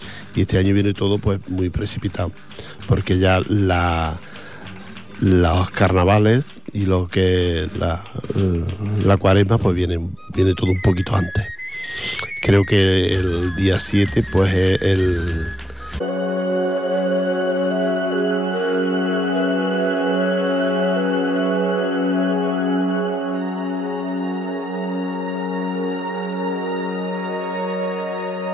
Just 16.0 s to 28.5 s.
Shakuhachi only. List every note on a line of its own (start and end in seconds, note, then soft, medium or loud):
16.00 16.11 B4 medium
16.09 17.73 C#5 loud
17.71 18.14 E5 loud
18.12 18.52 G#4 medium
18.52 19.03 A#4 medium
19.32 20.17 B4 medium
20.15 20.98 C#5 loud
20.96 22.58 B4 medium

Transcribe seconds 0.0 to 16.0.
y este año viene todo pues muy precipitado porque ya la los carnavales y lo que la, la cuaresma pues viene, viene todo un poquito antes. Creo que el día 7 pues es el